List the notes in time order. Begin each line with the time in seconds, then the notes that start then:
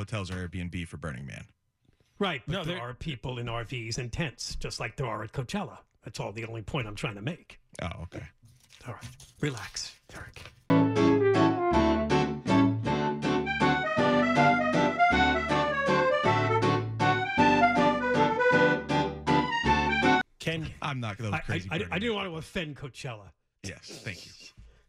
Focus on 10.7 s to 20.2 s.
Already playing: A1 B4
10.81 A4
10.95 E3 G3 C#4 E4 G#4 A4
11.20 G4
11.34 E3 G3 C#4 E4 F#4 A4
11.58 F4
11.71 D2 D3 A3 C4 E4 F#4 A4
11.95 A3
12.10 D3 A3 C4 F#4 A4
12.45 A1 E3 G3 C#4
12.50 E4 A4
12.83 D2 D3 A3 C4 F#4
12.87 A4
13.24 D3 A3 C4 F#4 A4
13.46 G5
13.60 D3 A3 C4 F#4 A4 F#5
13.84 D#5
13.96 G1 D3 F3 B3 D4 G4 D5
14.21 E5
14.35 D3 F3 B3 D4 G4 F5
14.59 D#5
14.73 D3 F3 B3 D4 G4 E5
14.97 F5
15.10 D2 D3 A3 C4 F#4 A4 F#5
15.34 E5
15.49 D3 A3 C4 F#4 A4 D5
15.72 C#5
15.87 D3 A3 C4 F#4 A4 C5
16.10 D5
16.23 A1 D3 A3 C4 F#4 A4 E5
16.48 A4
16.62 D3 A3 C4 F#4 A4
16.99 D3 A3 C4 F#4 A4 F#5
17.24 G5
17.37 G1 D3 F3 B3 D4 G4 A5
17.61 F5
17.75 D3 F3 B3 D4 G4 D5
18.00 B4
18.14 D3 F3 B3 D4 G4 A4
18.38 B4
18.51 D2 D3 F3 B3 D4 G4
18.89 D3 F3 B3 D4 G4
19.27 D3 F3 B3 D4 G4 B5
19.50 A#5
19.63 D2 D3 A3 C4 F#4 A4 A5
19.89 G5
20.01 D3 A3 C4 F#4 A4 F#5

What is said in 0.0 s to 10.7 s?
hotels or Airbnb for Burning Man. Right, but No, there they're- people in RVs and tents, just like there are at Coachella. That's all the only point I'm trying to make. Oh, okay. All right, relax, Eric.